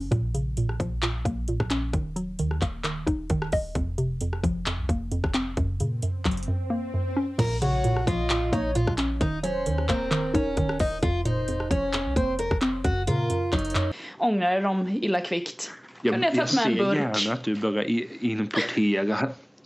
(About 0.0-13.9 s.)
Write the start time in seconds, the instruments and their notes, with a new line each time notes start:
Already playing: 808-style bass F#1, synth pluck F#2 F#3 A#3 C#4
0.11 808-style bass A#1, synth pluck A#2, kick, closed hi-hat
0.35 synth pluck C#3, closed hi-hat
0.57 synth pluck A#2, closed hi-hat
0.69 cross-stick
0.80 808-style bass A#1, synth pluck F3, kick, closed hi-hat
1.03 synth pluck A#2, clap, closed hi-hat
1.25 808-style bass A#1, synth pluck A#3, kick, closed hi-hat
1.48 synth pluck A#2, closed hi-hat
1.60 808-style bass A#1, kick, cross-stick
1.70 synth pluck C#4, clap, closed hi-hat
1.93 808-style bass D#1, synth pluck D#3, kick, closed hi-hat
2.16 synth pluck F#3, closed hi-hat
2.39 808-style bass D#2, synth pluck D#3, closed hi-hat
2.51 cross-stick
2.62 808-style bass D#1, synth pluck A#3, kick, clap, closed hi-hat
2.84 synth pluck D#3, clap, closed hi-hat
3.07 808-style bass D#1, synth pluck D#4, kick, closed hi-hat
3.30 808-style bass D#1, synth pluck D#3, kick, closed hi-hat
3.42 cross-stick
3.52 808-style bass D#1, synth pluck D#5, kick, open hi-hat
3.75 808-style bass F1, synth pluck F2, kick, closed hi-hat
3.98 synth pluck C3, closed hi-hat
4.21 synth pluck F2, closed hi-hat
4.33 cross-stick
4.43 808-style bass F1, synth pluck F3, kick, closed hi-hat
4.66 synth pluck F2, clap, closed hi-hat
4.78 808-style bass C2
4.89 808-style bass F1, synth pluck A#3, kick, closed hi-hat
5.12 synth pluck F2, closed hi-hat
5.24 808-style bass F1, kick, cross-stick
5.34 synth pluck C4, clap, closed hi-hat
5.57 808-style bass F#1, synth pluck F#2, kick, closed hi-hat, swell
5.80 808-style bass A#2, synth pluck C#3, closed hi-hat
6.02 synth pluck F#2, closed hi-hat
6.25 808-style bass F#1, synth pluck F#3, kick, clap, closed hi-hat
6.31 closed hi-hat
6.37 closed hi-hat
6.43 closed hi-hat
6.48 synth pluck F#2
6.70 synth pluck A#3
6.94 synth pluck F#2
7.17 synth pluck C#4
7.38 808-style bass A#1, synth pluck A#2, steel-string acoustic guitar A#4, kick, closed hi-hat, crash, impact
7.62 synth pluck C#3, steel-string acoustic guitar F#4, soft synth lead C#5, closed hi-hat
7.84 synth pluck A#2, closed hi-hat
7.97 cross-stick
8.07 808-style bass A#1, synth pluck F3, steel-string acoustic guitar F4, soft synth lead D#5, kick, closed hi-hat
8.30 synth pluck A#2, clap, closed hi-hat
8.52 808-style bass A#1, synth pluck A#3, steel-string acoustic guitar D#4, soft synth lead C#5, kick, closed hi-hat
8.75 synth pluck A#2, steel-string acoustic guitar F4, closed hi-hat
8.87 808-style bass A#1, kick, cross-stick
8.98 synth pluck C#4, clap, closed hi-hat
9.21 808-style bass D#1, synth pluck D#3, steel-string acoustic guitar D#4, kick, closed hi-hat
9.43 synth pluck F#3, steel-string acoustic guitar C#4, soft synth lead C5, closed hi-hat
9.66 808-style bass D#2, synth pluck D#3, closed hi-hat
9.78 cross-stick
9.89 808-style bass D#1, synth pluck A#3, steel-string acoustic guitar C4, soft synth lead A#4, kick, clap, closed hi-hat
10.11 synth pluck D#3, clap, closed hi-hat
10.34 808-style bass D#1, steel-string acoustic guitar C#4, synth pluck D#4, kick, closed hi-hat
10.57 808-style bass D#1, synth pluck D#3, kick, closed hi-hat
10.69 cross-stick
10.79 808-style bass D#1, steel-string acoustic guitar D#4, synth pluck D#5, kick, open hi-hat
11.03 808-style bass F1, synth pluck F2, steel-string acoustic guitar F4, kick, closed hi-hat
11.25 synth pluck A#2, steel-string acoustic guitar D#4, soft synth lead C5, closed hi-hat
11.48 synth pluck F2, closed hi-hat
11.60 cross-stick
11.71 808-style bass F1, synth pluck F3, steel-string acoustic guitar C#4, soft synth lead C#5, kick, closed hi-hat
11.93 synth pluck F2, clap, closed hi-hat
12.06 808-style bass C2
12.16 808-style bass F1, synth pluck A#3, steel-string acoustic guitar C4, soft synth lead C5, kick, closed hi-hat
12.39 synth pluck F2, steel-string acoustic guitar A#4, closed hi-hat
12.51 808-style bass F1, kick, cross-stick
12.61 synth pluck C4, clap, closed hi-hat
12.84 808-style bass F#1, synth pluck F#2, steel-string acoustic guitar F#4, kick, closed hi-hat
13.07 808-style bass A#2, synth pluck C#3, steel-string acoustic guitar F4, soft synth lead A#4, closed hi-hat
13.30 synth pluck F#2, closed hi-hat
13.52 808-style bass F#1, synth pluck F#3, steel-string acoustic guitar D#4, soft synth lead C#5, kick, clap, closed hi-hat
13.59 closed hi-hat
13.65 closed hi-hat
13.70 closed hi-hat
13.75 synth pluck F#2, clap, closed hi-hat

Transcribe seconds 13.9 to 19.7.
ångrade de illa kvickt. Jag, jag jag ser gärna att du börjar importera